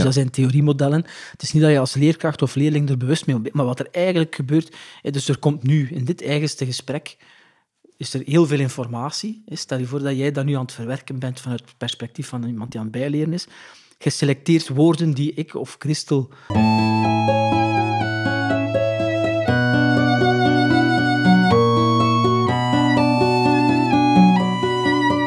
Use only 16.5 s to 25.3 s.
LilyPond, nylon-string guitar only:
\new Staff \with { instrumentName = "Nylon-string guitar" } { \time 3/4 \key b \dorian \tempo 4 = 62 a,16 e'16 e''16 cis''16 e'16 fis'16 e'16 cis'16 e''16 cis''16 e'16 e''16 | b,16 d'16 d''16 fis'16 d'16 e'16 d'16 fis16 ais,16 e'16 e''16 fis'16 | b,16 d'16 d''16 fis'16 d'16 e'16 d'16 fis16 d''16 fis'16 d'16 d''16 | }